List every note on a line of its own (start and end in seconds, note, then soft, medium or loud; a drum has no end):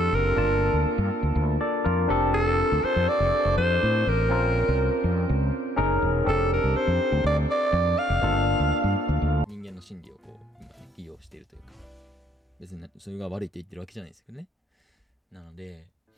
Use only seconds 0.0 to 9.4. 0.00 0.32 C4 medium
0.00 0.32 D4 medium
0.00 0.33 G4 medium
0.00 0.17 A4 medium
0.00 0.33 A4 medium
0.12 0.33 F#1 medium
0.12 0.87 A#4 medium
0.36 0.68 G1 loud
0.36 2.05 A#3 medium
0.36 2.05 D4 medium
0.36 1.58 F4 medium
0.36 1.58 A5 medium
0.73 0.84 D2 medium
0.86 muted fretless electric bass stroke soft
0.98 1.09 G2 medium
1.23 1.33 D2 medium
1.35 1.56 D2 medium
1.61 1.84 A4 medium
1.61 1.84 D5 medium
1.84 2.06 F2 medium
1.84 2.32 F4 medium
1.84 2.31 A#4 medium
2.08 2.61 F1 medium
2.08 4.01 C4 medium
2.08 4.01 D4 medium
2.08 4.01 G4 medium
2.08 4.02 A4 medium
2.34 2.86 A4 loud
2.72 2.81 D2 medium
2.84 3.10 C5 loud
2.84 muted fretless electric bass stroke soft
2.96 3.06 F2 medium
3.09 3.57 D5 loud
3.20 3.30 F1 medium
3.45 3.55 F1 medium
3.57 3.77 F2 medium
3.57 4.10 C5 loud
3.83 4.03 A2 medium
4.07 4.32 A1 medium
4.07 5.05 A#4 medium
4.29 4.62 A#1 medium
4.29 5.73 C4 medium
4.29 5.74 C#4 medium
4.29 5.74 F4 medium
4.29 5.75 A#4 medium
4.68 4.88 C2 medium
5.04 5.24 F2 medium
5.29 5.49 C#2 medium
5.76 5.98 F#1 medium
5.76 6.26 C#4 medium
5.76 6.26 D#4 medium
5.76 6.26 G#4 medium
5.76 6.26 A#4 medium
6.02 6.23 E1 medium
6.24 6.57 F1 medium
6.24 8.17 C4 medium
6.24 8.18 D4 medium
6.24 8.18 G4 medium
6.24 8.19 A4 medium
6.29 6.50 A4 medium
6.53 6.78 A#4 medium
6.63 6.73 C2 medium
6.75 7.25 C5 medium
6.75 muted fretless electric bass stroke soft
6.87 6.98 F2 medium
7.12 7.22 D2 medium
7.24 7.45 D2 medium
7.24 7.37 D5 loud
7.51 8.00 D5 loud
7.73 7.93 F2 loud
7.98 8.96 F5 medium
8.10 8.20 F1 medium
8.22 8.53 G1 medium
8.22 9.44 A#3 medium
8.22 9.44 D4 medium
8.22 9.44 F4 medium
8.22 9.44 A4 medium
8.60 8.70 D2 medium
8.72 muted fretless electric bass stroke soft
8.84 8.94 G2 medium
9.09 9.19 D2 medium
9.22 9.42 D2 medium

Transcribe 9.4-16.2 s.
人間の心理をこう今ね、利用しているというか。別にそれが悪いって言ってるわけじゃないですけどね。。。なので、